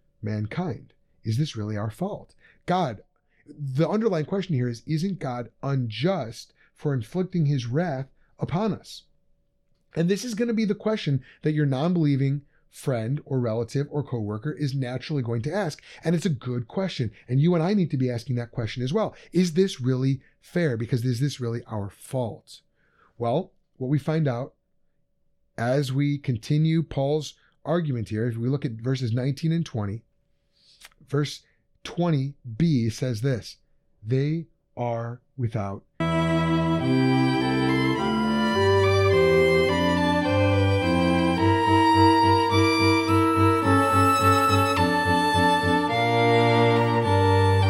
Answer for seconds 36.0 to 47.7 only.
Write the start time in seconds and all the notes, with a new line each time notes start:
Already playing: E2 E4 E5
36.82 C3 E4 G4 G5
37.41 C2 A4
37.69 C6
37.97 D2 F4 G4 B5
38.27 D5
38.55 G2 G4
38.83 G4 D6
39.11 E2 C5 C6
39.68 F2 D4 D5 B5
39.97 A5
40.24 G2 C5 G5
40.53 B4
40.82 F2 E4 C5
41.37 G2 E4 A#4 A#5
41.65 G2 E4 A#4
41.94 G2 E4 A#4
42.23 G2 E4 A#4
42.51 G2 E4 A#4 D6
42.79 G2 E4 A#4
43.07 G2 E4 A#4 E6
43.36 G2 E4 A#4
43.63 G2 C#4 A4 E6
43.92 G2 C#4 A4
44.20 G2 C#4 A4
44.49 G2 C#4 A4
44.76 F2 D4 A4 A5
45.05 F2 D4 A4
45.34 F2 D4 A4
45.62 F2 D4 A4
45.90 A#2 D4 A#4 F5
46.76 A#5
47.04 G2 D4 A#4 A5
47.62 D4 A#4 G5